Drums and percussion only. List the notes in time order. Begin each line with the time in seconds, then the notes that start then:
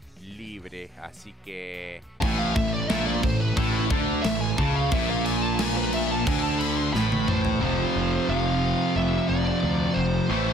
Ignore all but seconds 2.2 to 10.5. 2.22 kick, crash
2.56 kick, crash
2.90 snare, crash
3.23 kick, crash
3.57 kick, crash
3.90 kick, crash
4.24 snare, crash
4.58 kick, crash
4.91 kick, crash
5.26 crash
5.59 snare, crash
5.93 crash
6.27 kick, crash
6.61 crash
6.95 snare
7.12 high tom
7.28 mid tom
7.45 floor tom